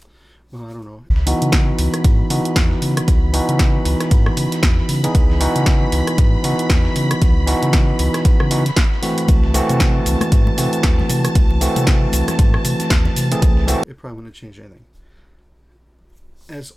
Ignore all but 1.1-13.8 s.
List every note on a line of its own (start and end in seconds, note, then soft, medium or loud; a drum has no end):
1.10 1.34 C#2 medium
1.10 9.30 B5 medium
1.16 snare soft
1.26 2.27 E3 medium
1.26 2.28 B3 medium
1.26 2.28 D#4 medium
1.26 2.28 F#4 loud
1.26 open hi-hat loud
1.26 ride medium
1.42 1.73 C#3 loud
1.42 closed hi-hat medium
1.52 kick loud
1.52 snare loud
1.52 closed hi-hat medium
1.52 ride medium
1.78 1.89 C#2 loud
1.78 open hi-hat medium
1.78 ride medium
1.94 cross-stick medium
1.94 closed hi-hat medium
2.04 2.23 G#2 loud
2.04 kick loud
2.04 closed hi-hat medium
2.04 ride medium
2.30 2.40 C#3 medium
2.30 3.31 E3 medium
2.30 3.31 B3 medium
2.30 3.31 D#4 medium
2.30 3.31 F#4 medium
2.30 open hi-hat loud
2.30 ride medium
2.45 closed hi-hat soft
2.56 2.75 E2 medium
2.56 kick loud
2.56 snare loud
2.56 closed hi-hat medium
2.56 ride medium
2.71 snare medium
2.82 3.01 C#3 loud
2.82 open hi-hat medium
2.82 ride medium
2.97 cross-stick medium
2.97 closed hi-hat medium
3.08 3.41 C#2 medium
3.08 kick loud
3.08 closed hi-hat medium
3.08 ride medium
3.33 5.00 E3 medium
3.33 5.00 B3 medium
3.33 5.00 D#4 medium
3.33 5.01 F#4 loud
3.33 open hi-hat loud
3.33 ride medium
3.49 3.80 C#3 loud
3.49 closed hi-hat soft
3.59 kick loud
3.59 snare loud
3.59 closed hi-hat medium
3.59 ride medium
3.85 3.95 C#2 loud
3.85 open hi-hat medium
3.85 ride medium
4.00 cross-stick medium
4.00 snare soft
4.00 closed hi-hat soft
4.11 4.30 G#2 loud
4.11 kick loud
4.11 closed hi-hat medium
4.11 ride medium
4.26 cross-stick medium
4.37 4.47 C#3 medium
4.37 open hi-hat loud
4.37 ride medium
4.52 snare soft
4.52 closed hi-hat soft
4.63 4.82 E2 medium
4.63 kick loud
4.63 snare loud
4.63 closed hi-hat medium
4.63 ride medium
4.78 snare soft
4.89 5.07 C#3 loud
4.89 open hi-hat medium
5.04 5.38 E3 medium
5.04 5.38 B3 medium
5.04 5.38 D#4 medium
5.04 5.38 G#4 medium
5.04 closed hi-hat medium
5.04 ride soft
5.15 5.48 C#2 medium
5.15 kick loud
5.15 closed hi-hat medium
5.15 ride medium
5.30 snare soft
5.40 6.41 E3 medium
5.40 6.41 B3 medium
5.40 6.42 D#4 medium
5.40 6.42 F#4 loud
5.40 open hi-hat loud
5.40 ride medium
5.56 5.86 C#3 loud
5.56 closed hi-hat soft
5.66 kick loud
5.66 snare loud
5.66 closed hi-hat medium
5.66 ride medium
5.92 6.02 C#2 medium
5.92 open hi-hat medium
5.92 ride medium
6.07 cross-stick medium
6.07 closed hi-hat soft
6.18 6.37 G#2 loud
6.18 kick loud
6.18 closed hi-hat medium
6.18 ride medium
6.43 6.54 C#3 medium
6.43 7.45 E3 medium
6.43 7.45 B3 medium
6.43 7.45 D#4 medium
6.43 7.45 F#4 medium
6.43 open hi-hat loud
6.43 ride medium
6.59 closed hi-hat soft
6.70 6.89 E2 medium
6.70 kick loud
6.70 snare loud
6.70 closed hi-hat medium
6.70 ride medium
6.85 snare medium
6.96 7.14 C#3 loud
6.96 open hi-hat medium
6.96 ride medium
7.11 cross-stick medium
7.11 closed hi-hat medium
7.22 7.54 C#2 medium
7.22 kick loud
7.22 closed hi-hat medium
7.22 ride medium
7.47 8.48 E3 medium
7.47 8.49 B3 medium
7.47 8.49 D#4 medium
7.47 8.49 F#4 medium
7.47 open hi-hat loud
7.47 ride medium
7.62 7.93 C#3 loud
7.62 closed hi-hat soft
7.73 kick loud
7.73 snare loud
7.73 closed hi-hat medium
7.73 ride medium
7.99 8.09 C#2 loud
7.99 open hi-hat medium
7.99 ride medium
8.14 cross-stick medium
8.14 snare soft
8.14 closed hi-hat soft
8.25 kick loud
8.25 closed hi-hat medium
8.25 ride medium
8.40 8.71 C#3 loud
8.40 cross-stick medium
8.51 8.63 E3 medium
8.51 8.63 B3 medium
8.51 8.63 D#4 medium
8.51 8.63 F#4 medium
8.51 open hi-hat loud
8.51 ride medium
8.66 snare soft
8.66 closed hi-hat soft
8.76 kick loud
8.76 snare loud
8.76 closed hi-hat medium
8.76 ride medium
8.92 snare soft
9.02 9.52 E3 medium
9.02 9.52 A3 medium
9.02 9.52 C4 medium
9.02 9.52 F#4 medium
9.02 open hi-hat medium
9.18 closed hi-hat medium
9.18 ride soft
9.28 9.61 C2 medium
9.28 13.84 A5 medium
9.28 kick loud
9.28 closed hi-hat medium
9.28 ride medium
9.28 high conga loud
9.28 cabasa soft
9.44 snare soft
9.54 10.55 E3 medium
9.54 10.55 A3 medium
9.54 10.55 C4 medium
9.54 10.56 F#4 loud
9.54 open hi-hat loud
9.54 ride medium
9.54 muted conga soft
9.54 cabasa medium
9.69 10.00 C3 loud
9.69 closed hi-hat soft
9.69 high conga medium
9.69 cabasa soft
9.80 kick loud
9.80 snare loud
9.80 closed hi-hat medium
9.80 ride medium
9.80 muted conga medium
9.80 cabasa soft
10.06 10.16 C2 loud
10.06 open hi-hat medium
10.06 ride medium
10.06 low conga medium
10.06 cabasa medium
10.21 cross-stick medium
10.21 closed hi-hat soft
10.21 muted conga medium
10.21 high conga loud
10.21 cabasa soft
10.32 10.51 G#2 loud
10.32 kick loud
10.32 closed hi-hat medium
10.32 ride medium
10.32 cabasa soft
10.47 muted conga medium
10.57 10.68 C3 medium
10.57 11.58 E3 medium
10.57 11.59 A3 medium
10.57 11.59 C4 medium
10.57 11.59 F#4 medium
10.57 open hi-hat loud
10.57 ride medium
10.57 high conga medium
10.57 cabasa medium
10.73 closed hi-hat soft
10.73 cabasa soft
10.83 11.02 D#2 medium
10.83 kick loud
10.83 snare loud
10.83 closed hi-hat medium
10.83 ride medium
10.83 muted conga soft
10.83 cabasa soft
10.99 snare medium
10.99 high conga medium
11.09 11.28 C3 loud
11.09 open hi-hat medium
11.09 ride medium
11.09 muted conga medium
11.09 cabasa medium
11.25 cross-stick medium
11.25 closed hi-hat medium
11.25 cabasa soft
11.35 11.68 C2 medium
11.35 kick loud
11.35 closed hi-hat medium
11.35 ride medium
11.35 high conga medium
11.35 cabasa soft
11.51 muted conga soft
11.61 13.28 E3 medium
11.61 13.28 A3 medium
11.61 13.28 C4 medium
11.61 13.28 F#4 loud
11.61 open hi-hat loud
11.61 ride medium
11.61 cabasa medium
11.76 12.07 C3 loud
11.76 closed hi-hat medium
11.76 muted conga medium
11.76 high conga medium
11.76 cabasa soft
11.87 kick loud
11.87 snare loud
11.87 closed hi-hat medium
11.87 ride medium
11.87 cabasa soft
12.12 12.23 C2 medium
12.12 open hi-hat medium
12.12 ride medium
12.12 muted conga soft
12.12 cabasa medium
12.28 cross-stick medium
12.28 snare soft
12.28 closed hi-hat soft
12.28 high conga medium
12.28 cabasa soft
12.39 12.57 G#2 loud
12.39 kick loud
12.39 closed hi-hat medium
12.39 ride medium
12.39 muted conga medium
12.39 cabasa soft
12.54 cross-stick medium
12.65 12.75 C3 medium
12.65 open hi-hat loud
12.65 ride medium
12.65 high conga medium
12.65 cabasa medium
12.80 snare soft
12.80 closed hi-hat soft
12.80 muted conga soft
12.80 cabasa soft
12.90 13.09 D#2 medium
12.90 kick loud
12.90 snare loud
12.90 closed hi-hat medium
12.90 ride medium
12.90 cabasa soft
13.05 snare soft
13.05 muted conga medium
13.05 high conga medium
13.16 13.35 C3 loud
13.16 open hi-hat medium
13.16 cabasa medium
13.31 13.65 E3 medium
13.31 13.66 A3 medium
13.31 13.66 C4 medium
13.31 13.66 G#4 medium
13.31 closed hi-hat medium
13.31 ride soft
13.31 cabasa soft
13.42 13.75 C2 medium
13.42 kick loud
13.42 closed hi-hat medium
13.42 ride medium
13.42 muted conga soft
13.42 high conga medium
13.42 cabasa soft
13.57 snare soft
13.67 13.84 E3 medium
13.67 13.84 A3 medium
13.67 13.84 C4 medium
13.67 13.84 F#4 loud
13.67 open hi-hat loud
13.67 ride medium
13.67 muted conga medium
13.67 cabasa medium